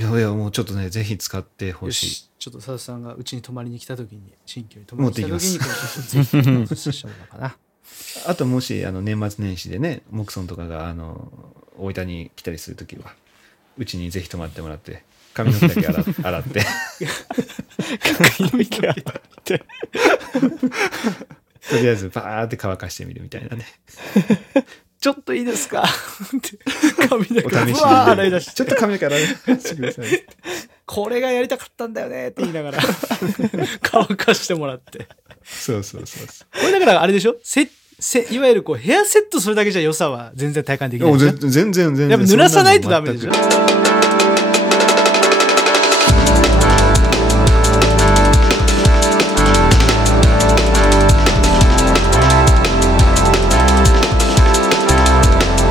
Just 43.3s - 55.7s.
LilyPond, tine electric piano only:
\new Staff \with { instrumentName = "Tine electric piano" } { \time 4/4 \key a \phrygian \tempo 4 = 174 <g a d' e' a'>4. <g a d' e' a'>2~ <g a d' e' a'>8 | <g a d' e' a'>4. <g a d' e' a'>4~ <g a d' e' a'>16 <g a d' e' a'>4~ <g a d' e' a'>16 | <g a d' e' a'>4. <g a d' e' a'>2~ <g a d' e' a'>8 | <g a d' e' a'>4. <g a d' e' a'>2~ <g a d' e' a'>8 |
<g a d' e' a'>4. <g a d' e' a'>2~ <g a d' e' a'>8 | <g a d' e' a'>4. <g a d' e' a'>2~ <g a d' e' a'>8 | <g c' e' f' a'>4. <g c' e' f' a'>2~ <g c' e' f' a'>8 | <g c' e' f' a'>4. <g c' e' f' a'>2~ <g c' e' f' a'>8 |
<g c' e' f' a'>4. <g c' e' f' a'>2~ <g c' e' f' a'>8 | }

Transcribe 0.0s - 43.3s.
いやいやもうちょっとねぜひ使ってほよしい。しちょっと佐々さんがうちに泊まりに来た時に新居に泊まりに来た時にこれちょってもらおうかな。あともしあの年末年始でねモクソンとかがあの大分に来たりするときはうちにぜひ泊まってもらって髪の毛だけ洗 洗って。髪の毛洗って。とりあえずバーって乾かしてみるみたいなねちょっといいですか？髪のお毛う洗い出し。でちょっと髪の毛洗い出してください。これがやりたかったんだよねって言いながら。乾かしてもらって。そうそうそうそこれだからあれでしょ？せせいわゆるこうヘアセットするだけじゃ良さは全然体感できない全然全然。やっぱ濡らさないとダメでしょ？